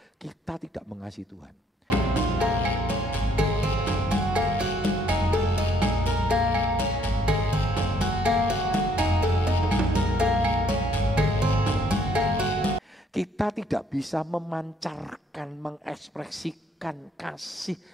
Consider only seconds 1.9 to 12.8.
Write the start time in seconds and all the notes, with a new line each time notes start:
Already playing: C4
1.92 A#1, high bongo, low bongo, high conga, low timbale, short guiro, claves
2.16 F4, high conga, low timbale, short guiro
2.40 A#3, cowbell, high conga, low agogo, long guiro
2.65 high conga, low agogo, claves
2.89 C#4, cowbell, high conga, low timbale, short guiro
3.13 G#1, cowbell, low agogo, short guiro
3.37 G#3, cowbell, high conga, low conga, low agogo, long guiro, claves
3.63 C4, high conga, low conga
3.86 F#1, cowbell, high conga, low timbale, low agogo, short guiro
4.11 F#4, high conga, low agogo, short guiro
4.35 A#3, cowbell, high conga, low agogo, long guiro, claves
4.60 F#4, high conga, low agogo
4.84 cowbell, high conga, low timbale, short guiro
5.08 F1 D#4, cowbell, high conga, low agogo, short guiro, claves
5.33 A4, cowbell, high conga, low agogo, long guiro
5.57 D#4, cowbell, high conga
5.82 A#1, cowbell, high conga, low timbale, low agogo, short guiro, claves
6.06 A#4, short guiro
6.30 A#3, cowbell, high conga, low agogo, long guiro
6.54 high conga, low agogo, claves
6.79 C#4, cowbell, high conga, low timbale, short guiro
7.03 G#1, cowbell, low agogo, short guiro
7.28 G#3, cowbell, high conga, low conga, low agogo, long guiro, claves
7.53 C4, high conga, low conga
7.77 F#1, cowbell, high conga, low timbale, low agogo, short guiro
8.01 F#4, high conga, low agogo, short guiro
8.25 A#3, cowbell, high conga, low agogo, long guiro, claves
8.50 F#4, high conga, low agogo
8.73 cowbell, high conga, low timbale, short guiro
8.98 F1 D#4, cowbell, high conga, low agogo, short guiro, claves
9.22 A4, cowbell, high conga, low agogo, long guiro
9.47 D#4, cowbell, high conga, high timbale
9.63 low timbale
9.71 A#1, cowbell, high conga, low agogo, short guiro, claves
9.79 low timbale
9.95 A#4, high conga, low timbale, short guiro
10.20 A#3, cowbell, high conga, low agogo, long guiro
10.45 high conga, low agogo, claves
10.69 C#4, cowbell, high conga, low timbale, short guiro
10.93 G#1, cowbell, low agogo, short guiro
11.17 G#3, cowbell, high conga, low conga, low agogo, long guiro, claves
11.42 C4, high conga, low conga
11.66 F#1, cowbell, high conga, low timbale, low agogo, short guiro
11.91 F#4, high conga, low agogo, short guiro
12.15 A#3, cowbell, high conga, low agogo, long guiro, claves
12.39 F#4, high conga, low agogo
12.64 cowbell, high conga, low timbale, short guiro